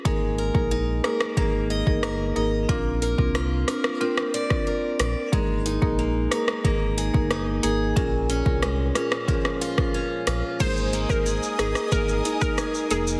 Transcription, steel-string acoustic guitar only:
X:1
M:4/4
L:1/8
Q:1/4=91
K:Ab
V:1 name="Steel-string acoustic guitar"
A, B E B B, e B e | B, B F B C =d B d | A, E B, E B, A E A | B,, D A, D F, F D F |
A, B, A E B, E A B, |]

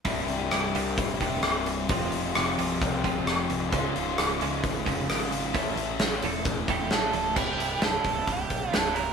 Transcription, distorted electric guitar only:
X:1
M:4/4
L:1/8
Q:1/4=131
K:F
V:1 name="Distorted electric guitar" clef=bass
[C,,G,,C,G,E]8 | [F,,C,F,_A,CF]8 | [_D,,_A,,_D,F,F]8 | [A,,E,A,^CEA]8 |
z8 |]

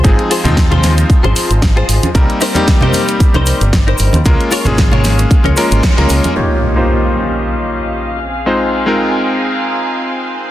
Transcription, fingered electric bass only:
X:1
M:4/4
L:1/16
Q:"Swing 16ths" 1/4=114
K:Ab
V:1 name="Fingered electric bass" clef=bass
A,,, z2 E,,4 z2 A,,, z A,,,2 z A,,, z | C,, z8 C,, z G,,,2 z G,,, E,, | D,, z2 A,,,4 z2 D,, z A,,, z D,, D,, z | z16 |
z16 |]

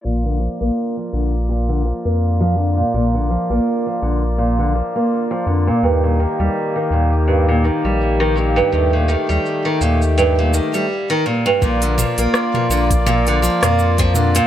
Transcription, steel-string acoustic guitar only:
X:1
M:4/4
L:1/16
Q:"Swing 16ths" 1/4=83
K:Bb
V:1 name="Steel-string acoustic guitar" clef=bass
B,, D, F, B,2 F, D, z B,, D, F, B,2 F, D, B,, | B,, D, F, B,2 F, D, z B,, D, F, B,2 F, D, B,, | G,, B,, E, G,2 E, B,, z G,, B,, E, G,2 E, B,, G,, | G,, B,, E, G,2 E, B,, z G,, B,, E, G,2 E, B,, G,, |
B,, D, F, B,2 F, D, z B,, D, F, B,2 F, D, B,, |]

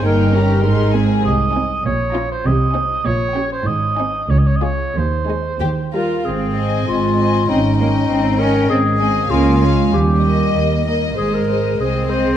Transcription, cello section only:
X:1
M:2/4
L:1/8
Q:1/4=98
K:Ab
V:1 name="Cello section" clef=bass
G,,2 A,,2 | C,2 B,,2 | C,2 B,,2 | A,,2 D,,2 |
E,,2 E,,2 | C2 A,2 | C B, C D | C A, B, A, |
G,3 z | z2 C2 |]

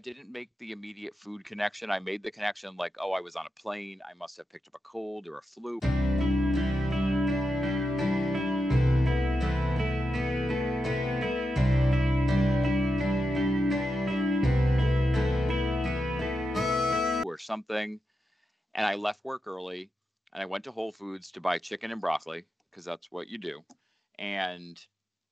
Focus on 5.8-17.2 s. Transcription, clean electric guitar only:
X:1
M:4/4
L:1/8
Q:1/4=84
K:C
V:1 name="Clean electric guitar"
C, E G, E D G, D E | C, E A, E B, A, B, E | C, E G, E D G, D E | C, E A, E B, A, B, E |]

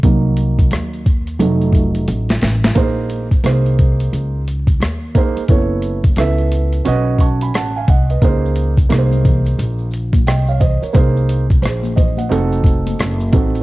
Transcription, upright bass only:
X:1
M:4/4
L:1/16
Q:"Swing 16ths" 1/4=88
K:Dblyd
V:1 name="Upright bass" clef=bass
C,,4 E,,4 F,,,4 =A,,,2 A,,,2 | B,,,4 C,,4 D,,4 E,,3 z | _G,,,4 D,,4 =B,,,4 =A,,,2 C,,2 | D,,4 C,,4 B,,,4 C,,3 z |
C,,4 B,,,4 F,,,4 _G,,,2 =A,,,2 |]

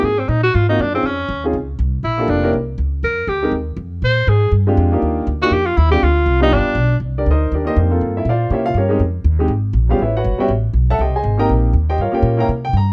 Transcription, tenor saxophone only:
X:1
M:4/4
L:1/16
Q:"Swing" 1/4=241
K:Eb
V:1 name="Tenor saxophone"
A2 C2 E2 _G2 F2 E2 D2 C2 | _D6 z8 z2 | _F4 D4 z8 | B4 G4 z8 |
c4 A4 z8 | z6 _G2 =G2 F2 _F2 G2 | F6 E2 D6- D z | [K:Cm] z16 |
z16 | z16 | z16 | z16 |
z16 |]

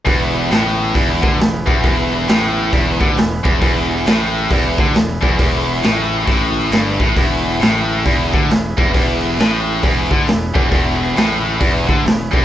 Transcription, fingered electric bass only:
X:1
M:4/4
L:1/8
Q:"Swing" 1/4=135
K:Emix
V:1 name="Fingered electric bass" clef=bass
E,,,2 A,,,2 E,,, D,, E,,, E,,, | E,,,2 A,,,2 E,,, D,, E,,, E,,, | E,,,2 A,,,2 E,,, D,, E,,, E,,, | E,,,2 A,,,2 A,,,2 =G,,, A,,, |
E,,,2 A,,,2 E,,, D,, E,,, E,,, | E,,,2 A,,,2 E,,, D,, E,,, E,,, | E,,,2 A,,,2 E,,, D,, E,,, E,,, |]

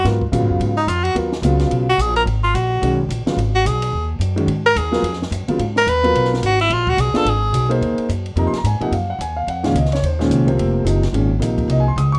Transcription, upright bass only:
X:1
M:4/4
L:1/8
Q:"Swing" 1/4=216
K:G#dor
V:1 name="Upright bass" clef=bass
G,,2 (3A,, G,, F,, G,,2 E,,2 | D,,2 C,,2 B,,,2 A,,,2 | G,,,2 A,,,2 B,,,2 A,,, z | G,,,2 B,,,2 D,,2 F,,2 |
G,,2 D,,2 E,,2 F,, z | G,,2 D,,2 B,,,2 G,,,2 | A,,,2 B,,, z G,,,2 B,,,2 | [K:Ebdor] E,, z G,,2 F,, z A,, z |
G,,2 E,,2 F,,2 D,,2 | E,,2 C,,2 F,,,2 G,,,2 | A,,,2 B,,,2 C,,2 D,,2 |]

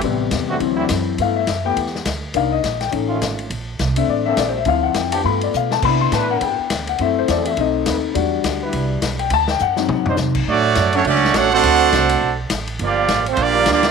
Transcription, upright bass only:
X:1
M:4/4
L:1/8
Q:"Swing" 1/4=207
K:D
V:1 name="Upright bass" clef=bass
A,,,2 E,,2 D,,2 F,,2 | [K:G] G,,2 F,,2 E,,2 D,,2 | C,,2 _B,,,2 A,,,2 ^G,,,2 | _B,,,2 C,,2 A,,,2 B,,,2 |
D,,2 =F,,2 G,,2 B,,2 | C,2 A,,2 G,, z D,,2 | F,,2 E,,2 B,,,2 ^D,,2 | E,,2 D,,2 C,,2 B,,,2 |
D,,2 F,,2 A,,2 C,2 | [K:Glyd] A,,2 F,,2 C,,2 A,,,2 | D,,2 =C,,2 B,,,2 A,,,2 | G,,,2 A,,,2 _B,,,2 D,,2 |]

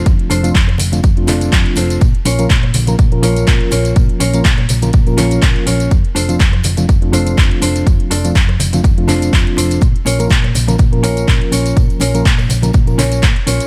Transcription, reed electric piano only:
X:1
M:4/4
L:1/16
Q:"Swing 16ths" 1/4=123
K:Bblyd
V:1 name="Reed electric piano"
[F,A,CDF]3 [F,A,CDF] z3 [F,A,CDF] z [F,A,CDF] [F,A,CDF]6 | z3 [F,B,_DFB] z3 [F,B,DFB] z [F,B,DFB] [F,B,DFB]6- | [F,B,_DFB]3 [F,B,DFB] z3 [F,B,DFB] z [F,B,DFB] [F,B,DFB]6 | z3 [F,A,CDF] z3 [F,A,CDF] z [F,A,CDF] [F,A,CDF]6- |
[F,A,CDF]3 [F,A,CDF] z3 [F,A,CDF] z [F,A,CDF] [F,A,CDF]6 | z3 [F,B,_DFB] z3 [F,B,DFB] z [F,B,DFB] [F,B,DFB]6- | [F,B,_DFB]3 [F,B,DFB] z3 [F,B,DFB] z [F,B,DFB] z6 |]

